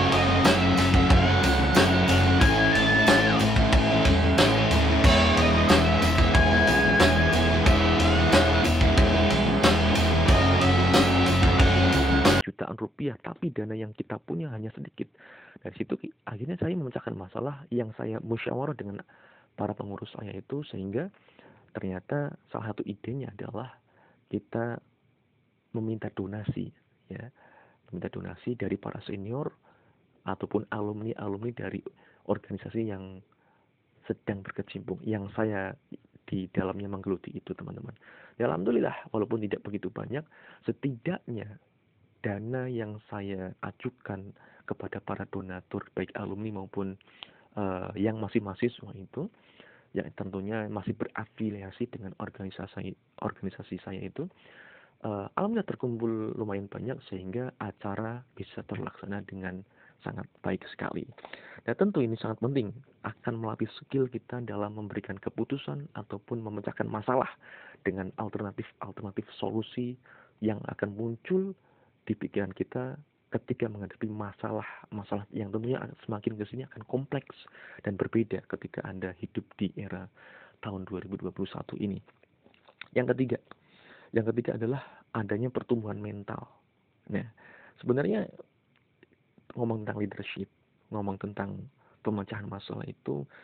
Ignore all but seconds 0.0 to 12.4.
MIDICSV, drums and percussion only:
0, 0, Header, 1, 2, 480
1, 0, Start_track
1, 0, Key_signature, 4, "major"
1, 0, Tempo, 655738
1, 1766, Time_signature, 4, 2, 24, 8
1, 9083, End_track
2, 0, Start_track
2, 0, Title_t, "Drums"
2, 88, Note_on_c, 9, 51, 75
2, 91, Note_on_c, 9, 54, 27
2, 161, Note_off_c, 9, 51, 0
2, 164, Note_off_c, 9, 54, 0
2, 326, Note_on_c, 9, 54, 96
2, 328, Note_on_c, 9, 51, 93
2, 333, Note_on_c, 9, 38, 109
2, 399, Note_off_c, 9, 54, 0
2, 401, Note_off_c, 9, 51, 0
2, 406, Note_off_c, 9, 38, 0
2, 566, Note_on_c, 9, 54, 84
2, 572, Note_on_c, 9, 51, 71
2, 577, Note_on_c, 9, 38, 34
2, 639, Note_off_c, 9, 54, 0
2, 645, Note_off_c, 9, 51, 0
2, 651, Note_off_c, 9, 38, 0
2, 687, Note_on_c, 9, 36, 96
2, 760, Note_off_c, 9, 36, 0
2, 808, Note_on_c, 9, 36, 125
2, 814, Note_on_c, 9, 51, 96
2, 881, Note_off_c, 9, 36, 0
2, 887, Note_off_c, 9, 51, 0
2, 1049, Note_on_c, 9, 54, 80
2, 1051, Note_on_c, 9, 51, 72
2, 1122, Note_off_c, 9, 54, 0
2, 1124, Note_off_c, 9, 51, 0
2, 1278, Note_on_c, 9, 54, 96
2, 1288, Note_on_c, 9, 51, 99
2, 1293, Note_on_c, 9, 38, 110
2, 1351, Note_off_c, 9, 54, 0
2, 1361, Note_off_c, 9, 51, 0
2, 1366, Note_off_c, 9, 38, 0
2, 1520, Note_on_c, 9, 54, 81
2, 1530, Note_on_c, 9, 51, 80
2, 1594, Note_off_c, 9, 54, 0
2, 1603, Note_off_c, 9, 51, 0
2, 1766, Note_on_c, 9, 54, 75
2, 1767, Note_on_c, 9, 36, 127
2, 1769, Note_on_c, 9, 51, 109
2, 1839, Note_off_c, 9, 54, 0
2, 1840, Note_off_c, 9, 36, 0
2, 1842, Note_off_c, 9, 51, 0
2, 2014, Note_on_c, 9, 51, 77
2, 2087, Note_off_c, 9, 51, 0
2, 2245, Note_on_c, 9, 54, 96
2, 2249, Note_on_c, 9, 51, 103
2, 2255, Note_on_c, 9, 38, 125
2, 2318, Note_off_c, 9, 54, 0
2, 2323, Note_off_c, 9, 51, 0
2, 2328, Note_off_c, 9, 38, 0
2, 2484, Note_on_c, 9, 54, 83
2, 2491, Note_on_c, 9, 51, 72
2, 2557, Note_off_c, 9, 54, 0
2, 2564, Note_off_c, 9, 51, 0
2, 2608, Note_on_c, 9, 36, 86
2, 2681, Note_off_c, 9, 36, 0
2, 2727, Note_on_c, 9, 36, 110
2, 2728, Note_on_c, 9, 51, 108
2, 2800, Note_off_c, 9, 36, 0
2, 2801, Note_off_c, 9, 51, 0
2, 2964, Note_on_c, 9, 51, 81
2, 2967, Note_on_c, 9, 36, 77
2, 3037, Note_off_c, 9, 51, 0
2, 3040, Note_off_c, 9, 36, 0
2, 3205, Note_on_c, 9, 51, 104
2, 3205, Note_on_c, 9, 54, 89
2, 3211, Note_on_c, 9, 38, 111
2, 3278, Note_off_c, 9, 54, 0
2, 3279, Note_off_c, 9, 51, 0
2, 3284, Note_off_c, 9, 38, 0
2, 3446, Note_on_c, 9, 51, 83
2, 3455, Note_on_c, 9, 54, 68
2, 3519, Note_off_c, 9, 51, 0
2, 3528, Note_off_c, 9, 54, 0
2, 3689, Note_on_c, 9, 36, 121
2, 3690, Note_on_c, 9, 54, 64
2, 3691, Note_on_c, 9, 49, 113
2, 3763, Note_off_c, 9, 36, 0
2, 3763, Note_off_c, 9, 54, 0
2, 3764, Note_off_c, 9, 49, 0
2, 3932, Note_on_c, 9, 51, 77
2, 3933, Note_on_c, 9, 54, 26
2, 4005, Note_off_c, 9, 51, 0
2, 4006, Note_off_c, 9, 54, 0
2, 4163, Note_on_c, 9, 54, 87
2, 4167, Note_on_c, 9, 51, 98
2, 4173, Note_on_c, 9, 38, 111
2, 4237, Note_off_c, 9, 54, 0
2, 4241, Note_off_c, 9, 51, 0
2, 4246, Note_off_c, 9, 38, 0
2, 4406, Note_on_c, 9, 51, 70
2, 4409, Note_on_c, 9, 54, 81
2, 4479, Note_off_c, 9, 51, 0
2, 4482, Note_off_c, 9, 54, 0
2, 4526, Note_on_c, 9, 36, 91
2, 4599, Note_off_c, 9, 36, 0
2, 4644, Note_on_c, 9, 51, 94
2, 4646, Note_on_c, 9, 36, 109
2, 4717, Note_off_c, 9, 51, 0
2, 4719, Note_off_c, 9, 36, 0
2, 4883, Note_on_c, 9, 51, 67
2, 4892, Note_on_c, 9, 54, 76
2, 4957, Note_off_c, 9, 51, 0
2, 4965, Note_off_c, 9, 54, 0
2, 5120, Note_on_c, 9, 51, 97
2, 5125, Note_on_c, 9, 38, 107
2, 5126, Note_on_c, 9, 54, 95
2, 5193, Note_off_c, 9, 51, 0
2, 5198, Note_off_c, 9, 38, 0
2, 5199, Note_off_c, 9, 54, 0
2, 5362, Note_on_c, 9, 54, 75
2, 5367, Note_on_c, 9, 51, 80
2, 5435, Note_off_c, 9, 54, 0
2, 5440, Note_off_c, 9, 51, 0
2, 5608, Note_on_c, 9, 51, 103
2, 5609, Note_on_c, 9, 36, 115
2, 5610, Note_on_c, 9, 54, 65
2, 5681, Note_off_c, 9, 51, 0
2, 5682, Note_off_c, 9, 36, 0
2, 5683, Note_off_c, 9, 54, 0
2, 5849, Note_on_c, 9, 54, 26
2, 5853, Note_on_c, 9, 51, 77
2, 5922, Note_off_c, 9, 54, 0
2, 5926, Note_off_c, 9, 51, 0
2, 6092, Note_on_c, 9, 54, 88
2, 6093, Note_on_c, 9, 51, 100
2, 6098, Note_on_c, 9, 38, 108
2, 6165, Note_off_c, 9, 54, 0
2, 6166, Note_off_c, 9, 51, 0
2, 6171, Note_off_c, 9, 38, 0
2, 6327, Note_on_c, 9, 54, 83
2, 6332, Note_on_c, 9, 51, 66
2, 6400, Note_off_c, 9, 54, 0
2, 6405, Note_off_c, 9, 51, 0
2, 6449, Note_on_c, 9, 36, 92
2, 6522, Note_off_c, 9, 36, 0
2, 6570, Note_on_c, 9, 36, 115
2, 6570, Note_on_c, 9, 51, 100
2, 6643, Note_off_c, 9, 36, 0
2, 6644, Note_off_c, 9, 51, 0
2, 6809, Note_on_c, 9, 51, 74
2, 6883, Note_off_c, 9, 51, 0
2, 7051, Note_on_c, 9, 51, 108
2, 7052, Note_on_c, 9, 54, 93
2, 7057, Note_on_c, 9, 38, 118
2, 7125, Note_off_c, 9, 51, 0
2, 7125, Note_off_c, 9, 54, 0
2, 7130, Note_off_c, 9, 38, 0
2, 7285, Note_on_c, 9, 51, 82
2, 7285, Note_on_c, 9, 54, 76
2, 7358, Note_off_c, 9, 51, 0
2, 7358, Note_off_c, 9, 54, 0
2, 7525, Note_on_c, 9, 54, 71
2, 7529, Note_on_c, 9, 36, 118
2, 7529, Note_on_c, 9, 51, 118
2, 7598, Note_off_c, 9, 54, 0
2, 7602, Note_off_c, 9, 36, 0
2, 7602, Note_off_c, 9, 51, 0
2, 7767, Note_on_c, 9, 51, 77
2, 7771, Note_on_c, 9, 54, 25
2, 7841, Note_off_c, 9, 51, 0
2, 7844, Note_off_c, 9, 54, 0
2, 8003, Note_on_c, 9, 51, 94
2, 8008, Note_on_c, 9, 38, 105
2, 8009, Note_on_c, 9, 54, 85
2, 8076, Note_off_c, 9, 51, 0
2, 8081, Note_off_c, 9, 38, 0
2, 8082, Note_off_c, 9, 54, 0
2, 8243, Note_on_c, 9, 51, 78
2, 8253, Note_on_c, 9, 54, 78
2, 8316, Note_off_c, 9, 51, 0
2, 8326, Note_off_c, 9, 54, 0
2, 8367, Note_on_c, 9, 36, 93
2, 8440, Note_off_c, 9, 36, 0
2, 8488, Note_on_c, 9, 36, 119
2, 8488, Note_on_c, 9, 51, 101
2, 8561, Note_off_c, 9, 36, 0
2, 8561, Note_off_c, 9, 51, 0
2, 8727, Note_on_c, 9, 51, 63
2, 8730, Note_on_c, 9, 54, 72
2, 8800, Note_off_c, 9, 51, 0
2, 8804, Note_off_c, 9, 54, 0
2, 8964, Note_on_c, 9, 51, 95
2, 8969, Note_on_c, 9, 38, 110
2, 8970, Note_on_c, 9, 54, 99
2, 9037, Note_off_c, 9, 51, 0
2, 9042, Note_off_c, 9, 38, 0
2, 9043, Note_off_c, 9, 54, 0
2, 9083, End_track
0, 0, End_of_file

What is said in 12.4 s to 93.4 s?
jutaan rupiah, tapi dana yang kita punya hanya sedikit. Dari situ akhirnya saya memecahkan masalah yang saya musyawarah dengan para pengurus saya itu sehingga ternyata salah satu idenya adalah kita meminta donasi ya meminta donasi dari para senior ataupun alumni-alumni dari organisasi yang sedang berkecimpung yang saya di dalamnya menggeluti itu teman-teman. Ya, Alhamdulillah walaupun tidak begitu banyak setidaknya dana yang saya ajukan kepada para donatur baik alumni maupun uh, yang masih mahasiswa itu ya tentunya masih berafiliasi dengan organisasi organisasi saya itu uh, alhamdulillah terkumpul lumayan banyak sehingga acara bisa terlaksana dengan sangat baik sekali. Nah tentu ini sangat penting akan melatih skill kita dalam memberikan keputusan ataupun memecahkan masalah dengan alternatif-alternatif solusi yang akan muncul di pikiran kita ketika menghadapi masalah-masalah yang tentunya semakin ke sini akan kompleks dan berbeda ketika Anda hidup di era tahun 2021 ini. Yang ketiga, yang ketiga adalah adanya pertumbuhan mental. Nah, sebenarnya ngomong tentang leadership, ngomong tentang pemecahan masalah itu